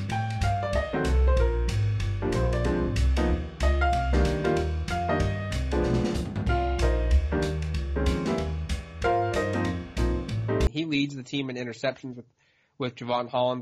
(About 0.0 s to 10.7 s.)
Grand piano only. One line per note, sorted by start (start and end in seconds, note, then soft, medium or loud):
0.12 0.40 G5 loud
0.43 0.62 F5 medium
0.63 0.73 D5 loud
0.75 0.94 D#5 medium
0.93 1.04 D#3 medium
0.93 1.04 F#3 medium
0.93 1.04 A3 medium
0.93 1.04 C4 medium
0.93 1.06 F#4 medium
1.08 1.26 A4 medium
1.27 1.38 C5 loud
1.40 1.68 A#4 medium
2.22 2.32 F3 medium
2.22 2.32 G3 medium
2.22 2.32 A#3 medium
2.22 2.32 D4 medium
2.35 2.53 C5 medium
2.53 2.94 D5 medium
2.65 2.83 F3 medium
2.65 2.83 G#3 medium
2.65 2.83 C4 medium
2.65 2.83 D4 medium
3.17 3.27 F3 medium
3.17 3.27 A#3 medium
3.17 3.27 B3 medium
3.17 3.28 D#4 medium
3.63 3.81 D#5 medium
3.81 4.21 F5 loud
4.13 4.42 D#3 medium
4.13 4.42 G3 medium
4.13 4.42 A#3 medium
4.13 4.42 D4 medium
4.44 4.55 D#3 medium
4.44 4.54 G3 medium
4.44 4.55 A#3 medium
4.44 4.55 F4 medium
4.90 5.08 F5 medium
5.08 5.19 D#3 medium
5.08 5.19 G3 medium
5.08 5.19 A#3 medium
5.08 5.19 D4 medium
5.08 5.49 D#5 loud
5.72 6.13 F3 medium
5.72 6.13 G#3 medium
5.72 6.13 B3 medium
5.72 6.13 D4 medium
6.49 6.78 F4 medium
6.49 6.78 F5 medium
6.82 7.10 D#4 medium
6.82 7.10 A#4 medium
6.82 7.10 C5 medium
6.82 7.10 D#5 medium
7.32 7.42 D#3 medium
7.32 7.42 G3 medium
7.32 7.42 A#3 medium
7.32 7.42 D4 medium
7.96 8.25 D#3 medium
7.96 8.25 G#3 medium
7.96 8.25 C4 medium
7.96 8.25 C#4 medium
8.27 8.37 E3 medium
8.27 8.37 G3 medium
8.27 8.37 A#3 medium
8.27 8.37 E4 medium
9.04 9.33 F4 medium
9.04 9.33 A#4 medium
9.04 9.32 C5 medium
9.04 9.33 F5 loud
9.31 9.34 D5 medium
9.36 9.53 D#4 medium
9.36 9.64 A#4 medium
9.36 9.65 C5 medium
9.36 9.64 D#5 medium
9.54 9.64 F3 medium
9.54 9.64 A#3 medium
9.54 9.64 C4 medium
9.54 9.65 D#4 medium
9.97 10.16 F3 medium
9.97 10.15 A#3 soft
9.97 10.15 C4 medium
9.97 10.15 D#4 medium
10.48 10.67 G3 medium
10.48 10.67 A3 medium
10.48 10.67 C4 medium
10.48 10.67 D#4 medium